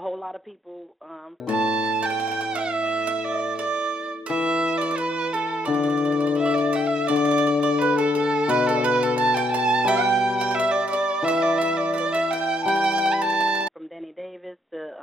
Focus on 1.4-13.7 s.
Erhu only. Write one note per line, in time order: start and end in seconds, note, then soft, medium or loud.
1.51 2.07 A5 medium
2.06 2.60 G5 medium
2.58 3.19 E5 medium
3.19 3.26 E5 medium
3.25 3.57 D5 medium
3.58 4.07 D5 medium
4.28 4.79 E5 medium
4.78 4.99 D5 medium
4.97 5.35 B4 medium
5.33 5.66 A4 medium
5.65 6.37 D5 medium
6.38 6.56 E5 medium
6.55 6.76 D5 medium
6.75 6.88 G5 medium
6.87 7.09 E5 medium
7.08 7.61 D5 medium
7.62 7.80 D5 medium
7.79 7.97 B4 medium
7.98 8.14 A4 medium
8.16 8.53 A4 medium
8.51 8.68 B4 medium
8.67 8.86 A4 medium
8.84 9.05 B4 medium
9.03 9.18 A4 medium
9.18 9.36 A5 medium
9.35 9.51 G5 medium
9.51 9.89 A5 medium
9.87 10.37 G5 medium
10.38 10.56 G5 medium
10.55 10.73 E5 medium
10.71 10.88 D5 medium
10.89 11.26 D5 medium
11.25 11.44 E5 medium
11.42 11.59 D5 medium
11.58 11.79 E5 medium
11.77 11.94 D5 medium
11.94 12.14 D5 medium
12.13 12.33 E5 medium
12.31 12.65 G5 medium
12.65 13.15 G5 medium
13.14 13.23 B5 medium
13.22 13.69 A5 medium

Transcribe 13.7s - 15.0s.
from Danny Davis to